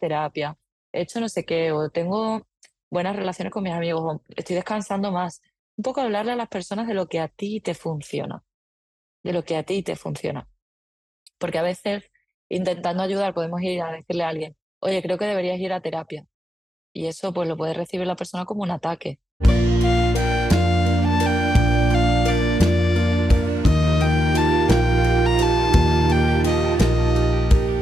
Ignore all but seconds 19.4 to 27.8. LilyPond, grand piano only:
\new Staff \with { instrumentName = "Grand piano" } { \time 6/8 \key bes \major \tempo 4. = 57 bes8 f'8 bes'8 f'8 bes8 bes'8 | f8 f'8 bes'8 f'8 bes8 bes'8 | ees8 bes8 g'8 bes'8 g'8 bes'8 | bes,8 bes8 g'8 bes'8 g'8 bes'8 | }